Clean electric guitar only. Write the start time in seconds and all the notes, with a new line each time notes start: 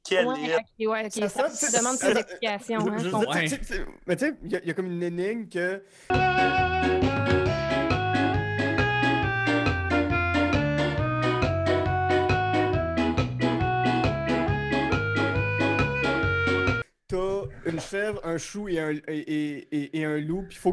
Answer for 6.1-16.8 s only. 6.38 C#4 F#4 A#4
6.82 C#4 F#4 A#4
7.26 C#4 F#4 A#4
7.71 C#4 E4 G#4
8.14 C#4 E4 G#4
8.59 C#4 E4 G#4
9.02 C#4 E4 G#4
9.47 D4 F4 A#4
9.91 D4 F4 A#4
10.34 D4 F4 A#4
10.78 D4 F4 A#4
11.23 D#4 F#4 B4
11.67 D#4 F#4 B4
12.09 D#4 F#4 B4
12.53 D#4 F#4 B4
12.97 B3 E4 G#4
13.42 B3 E4 G#4
13.85 B3 E4 G#4
14.29 B3 E4 G#4
14.72 C#4 E4 G#4
15.17 C#4 E4 G#4
15.60 C#4 E4 G#4
16.04 C#4 E4 G#4
16.47 C#4 F#4 A#4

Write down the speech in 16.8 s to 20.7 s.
t'as une chèvre, un chou et un, et, et- et- un loup, puis il faut